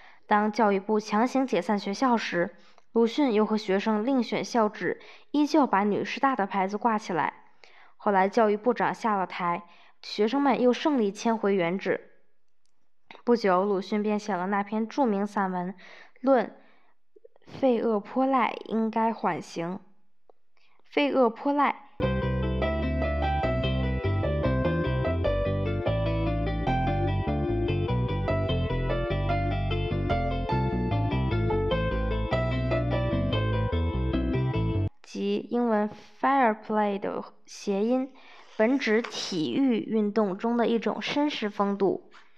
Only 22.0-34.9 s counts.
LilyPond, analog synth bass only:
\new Staff \with { instrumentName = "Analog synth bass" } { \clef bass \time 4/4 \key f \lydian \tempo 4 = 149 c,8 c,4 d,2 b,,8 | c,4 g,,8 d,8 c,8 e,8 c,8 f,,8 | g,,8 g,,4 a,,2 f,,8 | g,,4 d,8 a,,8 g,,8 b,,8 g,,8 g,,8 |
f,,8 f,,4 g,,2 g,,8 | f,,4 c,8 b,,8 a,,8 c,8 a,,8 g,,8 | a,,8 a,,4 b,,2 g,,8 | a,,4 e,8 c,8 b,,8 c,8 a,,8 g,,8 | }